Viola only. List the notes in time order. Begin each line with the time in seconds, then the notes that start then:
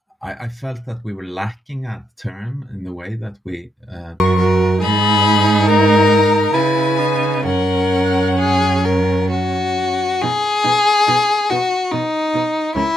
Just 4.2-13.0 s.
Already playing: F#4
4.40 F#4
4.81 D#4
6.53 E4
6.99 D#4
7.45 C#4
10.23 D#4
10.64 D#4
11.07 D#4
11.50 D#4
11.92 D#4
12.35 D#4
12.75 C#4